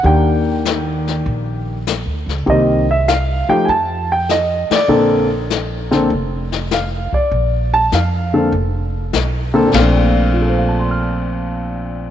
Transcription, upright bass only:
X:1
M:4/4
L:1/8
Q:"Swing" 1/4=99
K:Bb
V:1 name="Upright bass" clef=bass
E,,4 B,,,2- (3B,,, D,, _D,, | C,,3 z F,,3 z | B,,,4 F,,,3 z | B,,,2 F,,2 F,,,2 _C,,2 |
B,,,8 |]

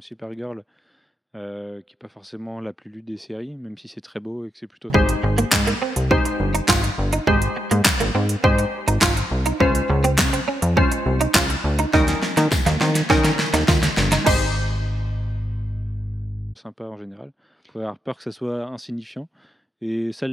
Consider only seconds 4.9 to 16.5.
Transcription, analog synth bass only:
X:1
M:4/4
L:1/16
Q:1/4=103
K:Ab
V:1 name="Analog synth bass" clef=bass
A,,,2 A,,,2 A,,2 z C,,2 z G,,,2 A,,,2 G,,,2 | A,,,2 z A,, z A,,, A,,2 A,,2 z A,,, A,,,2 C,,2 | D,,2 D,,2 D,2 z F,,2 z C,,2 D,,2 =D,,2 | E,,2 z E, z E,, E,2 E,2 z E,, E,,2 G,,,2 |
A,,,16 |]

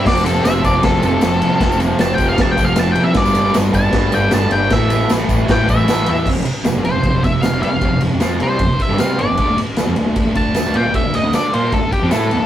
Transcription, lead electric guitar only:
X:1
M:4/4
L:1/8
Q:1/4=154
K:Flyd
V:1 name="Lead electric guitar"
d A e d A A3- | A z (3a g f (3a g f (3a g e | d2 z a2 g a g | e2 z2 g e2 e |
z3 c2 e f f- | f z2 c2 e f d- | d z4 a2 g | e ^d =d c A G A2 |]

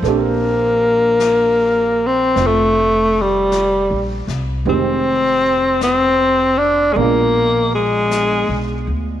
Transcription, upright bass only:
X:1
M:4/4
L:1/8
Q:"Swing" 1/4=52
K:Bb
V:1 name="Upright bass" clef=bass
B,,,4 F,,,2- (3F,,, B,,, C,, | F,,,4 B,,,2- (3B,,, _C,, D,, |]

